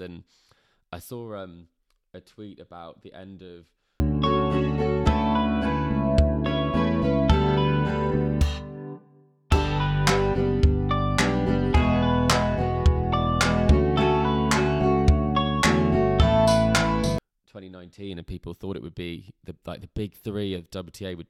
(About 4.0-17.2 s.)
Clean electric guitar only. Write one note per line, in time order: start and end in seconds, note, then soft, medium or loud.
4.24 4.66 C#5 medium
5.07 5.34 A4 medium
5.35 5.88 B4 medium
6.46 6.88 C#5 medium
7.29 7.56 A4 medium
7.57 8.10 B4 medium
9.52 9.79 A4 medium
9.80 10.32 B4 medium
10.91 11.33 D5 medium
11.74 12.01 G#4 medium
12.03 12.55 B4 medium
13.14 13.56 D5 medium
13.97 14.24 A4 medium
14.25 14.77 B4 medium
15.37 15.78 C#5 medium
16.20 16.46 A4 medium
16.48 17.00 B4 medium